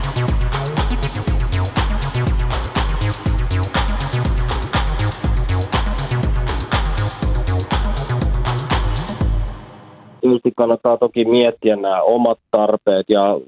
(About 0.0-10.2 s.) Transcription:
0.03 C#3, open hi-hat, cabasa
0.16 B2, closed hi-hat, cabasa
0.28 G#2, kick, closed hi-hat, cabasa
0.41 B2, closed hi-hat
0.53 C#3, clap, open hi-hat, cabasa
0.66 D#3, closed hi-hat, cabasa
0.78 F#3, kick, clap, closed hi-hat, cabasa
0.90 B3, closed hi-hat
1.03 C#3, open hi-hat, cabasa
1.15 G#2, closed hi-hat, cabasa
1.27 G#2, kick, closed hi-hat, cabasa
1.40 B2, closed hi-hat
1.52 F#2, open hi-hat, cabasa
1.65 G#2, closed hi-hat, cabasa
1.77 G#2, kick, clap, closed hi-hat, cabasa
1.90 G#3, closed hi-hat
2.02 C#3, open hi-hat, cabasa
2.14 B2, closed hi-hat, cabasa
2.27 kick, closed hi-hat, cabasa
2.39 B2, closed hi-hat
2.51 G#1, clap, open hi-hat, cabasa
2.64 F#3, closed hi-hat, cabasa
2.76 G#2, kick, clap, closed hi-hat, cabasa
2.89 D#3, closed hi-hat
3.01 G#2, open hi-hat, cabasa
3.14 closed hi-hat, cabasa
3.26 G#2, kick, closed hi-hat, cabasa
3.38 B2, closed hi-hat
3.51 F#2, open hi-hat, cabasa
3.63 G#2, closed hi-hat, cabasa
3.75 G#2, kick, clap, closed hi-hat, cabasa
3.88 G#3, closed hi-hat
4.00 C#3, open hi-hat, cabasa
4.13 B2, closed hi-hat, cabasa
4.25 kick, closed hi-hat, cabasa
4.37 B2, closed hi-hat
4.50 G#1, clap, open hi-hat, cabasa
4.62 F#3, closed hi-hat, cabasa
4.74 G#2, kick, clap, closed hi-hat, cabasa
4.87 D#3, closed hi-hat
4.99 G#2, open hi-hat, cabasa
5.12 closed hi-hat, cabasa
5.24 G#2, kick, closed hi-hat, cabasa
5.37 B2, closed hi-hat
5.49 F#2, open hi-hat, cabasa
5.61 G#2, closed hi-hat, cabasa
5.74 G#2, kick, clap, closed hi-hat, cabasa
5.86 G#3, closed hi-hat
5.98 C#3, open hi-hat, cabasa
6.11 B2, closed hi-hat, cabasa
6.23 G#2, kick, closed hi-hat, cabasa
6.36 B2, closed hi-hat
6.48 G#1, clap, open hi-hat, cabasa
6.60 F#3, closed hi-hat, cabasa
6.73 G#2, kick, clap, closed hi-hat, cabasa
6.85 D#3, closed hi-hat
6.97 G#2, open hi-hat, cabasa
7.10 closed hi-hat, cabasa
7.22 G#2, kick, closed hi-hat, cabasa
7.35 B2, closed hi-hat
7.47 F#2, open hi-hat, cabasa
7.60 G#2, closed hi-hat, cabasa
7.72 G#2, kick, clap, closed hi-hat, cabasa
7.84 G#3, closed hi-hat
7.97 C#3, open hi-hat, cabasa
8.09 B2, closed hi-hat, cabasa
8.22 G#2, kick, closed hi-hat, cabasa
8.34 B2, closed hi-hat
8.46 B2, clap, open hi-hat, cabasa
8.59 D#3, closed hi-hat, cabasa
8.71 G#2, kick, clap, closed hi-hat, cabasa
8.84 G#2, closed hi-hat
8.96 F#3, open hi-hat, cabasa
9.08 G#3, closed hi-hat, cabasa
9.21 G#2, kick

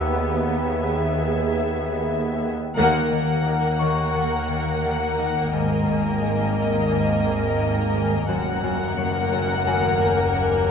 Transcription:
Already playing: D#2 B3 E6
0.01 G#4 E5
2.77 D#2 D#3 A#3 A#4 F#5
3.12 D#3
3.46 D#4
3.79 D#3 C#5 C#6
4.15 D#3
4.50 D#3
4.85 D#3
5.19 D#4
5.52 G#1 G#2 D#5
5.87 G#2
6.22 G#3
6.56 G#2
6.91 G#2
7.26 G#2
7.60 G#2
7.94 G#3
8.29 F#1 D#2 F#2 A#3 A#4 F#5
8.64 F#2
8.98 F#3
9.33 F#2
9.67 F#2 G#5
10.01 F#2
10.36 F#2

